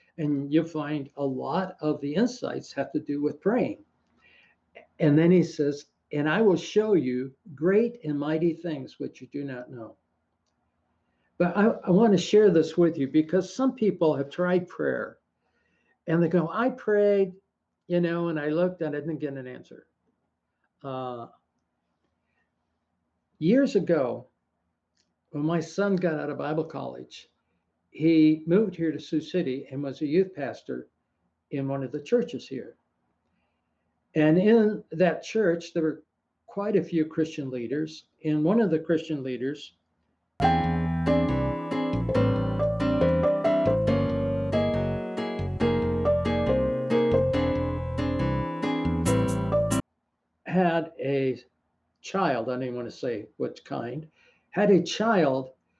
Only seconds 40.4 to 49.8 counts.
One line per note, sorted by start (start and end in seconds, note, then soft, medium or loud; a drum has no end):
40.41 40.62 E2 medium
40.41 41.26 E3 medium
40.41 40.85 C4 medium
40.41 40.85 D4 medium
40.41 40.85 G#4 medium
40.41 41.10 G5 medium
40.64 41.24 E2 medium
41.06 41.68 C4 medium
41.06 41.68 D4 medium
41.06 41.68 G#4 medium
41.06 41.89 D5 medium
41.28 41.48 C2 medium
41.28 42.12 E3 medium
41.71 41.99 C4 medium
41.71 41.99 D4 medium
41.71 41.99 G#4 soft
41.93 42.13 A#1 medium
42.09 42.15 C5 soft
42.14 42.35 A1 medium
42.14 42.99 A2 medium
42.14 42.57 G3 soft
42.14 42.58 C4 medium
42.14 42.58 D4 medium
42.14 42.59 B4 medium
42.36 42.97 A1 medium
42.59 43.03 D5 medium
42.80 43.41 G3 soft
42.80 43.41 C4 medium
42.80 43.41 D4 medium
43.01 43.21 E2 medium
43.01 43.85 E3 medium
43.01 43.23 C5 medium
43.23 43.45 D5 medium
43.44 43.72 G3 soft
43.44 43.72 C4 soft
43.44 43.73 D4 medium
43.44 43.66 E5 medium
43.66 43.86 A1 medium
43.66 43.86 C5 medium
43.87 44.07 G1 medium
43.87 44.72 G2 soft
43.87 44.49 F3 medium
43.87 44.49 A#3 soft
43.87 44.49 C#4 soft
43.87 44.54 C#5 medium
44.09 44.70 G1 medium
44.52 45.14 A#3 medium
44.52 45.14 E4 soft
44.52 45.14 G#4 medium
44.52 45.35 D#5 medium
44.74 44.94 F#1 medium
44.74 45.58 F#3 medium
45.17 45.45 A#3 soft
45.17 45.45 E4 soft
45.17 45.45 G#4 medium
45.39 45.59 F#1 medium
45.60 45.80 F1 medium
45.60 46.44 F3 medium
45.60 46.03 A#3 medium
45.60 46.03 D#4 soft
45.60 46.04 G#4 medium
45.60 46.02 A#4 medium
45.82 46.43 F1 medium
46.05 46.49 D5 medium
46.25 46.86 A#3 medium
46.25 46.87 D#4 medium
46.25 46.87 G#4 medium
46.46 46.67 C2 medium
46.46 47.31 C3 soft
46.46 46.92 C5 medium
46.90 47.18 A#3 medium
46.90 47.18 D#4 soft
46.90 47.18 G#4 medium
46.90 47.13 A#4 medium
47.11 47.32 F1 medium
47.11 48.60 C5 medium
47.33 47.53 E1 medium
47.33 48.18 E3 medium
47.33 47.76 C4 medium
47.33 47.76 D4 medium
47.33 47.77 G#4 medium
47.55 48.16 E1 medium
47.98 48.59 C4 medium
47.98 48.60 D4 medium
47.98 48.60 G#4 medium
48.19 48.40 C2 medium
48.19 49.04 E3 medium
48.62 49.02 C4 soft
48.62 49.03 D4 soft
48.62 49.03 G#4 medium
48.85 49.05 E2 medium
49.05 49.26 A1 medium
49.05 49.80 A2 soft
49.05 49.49 G3 medium
49.05 49.49 C4 medium
49.05 49.49 E4 medium
49.05 49.52 B4 medium
49.05 shaker medium
49.28 49.80 A1 medium
49.28 shaker soft
49.52 49.80 D5 medium
49.70 49.80 G3 medium
49.70 49.80 C4 medium
49.70 49.80 E4 medium
49.70 shaker medium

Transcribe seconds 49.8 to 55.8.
had a child, I don't even want to say what kind, had a child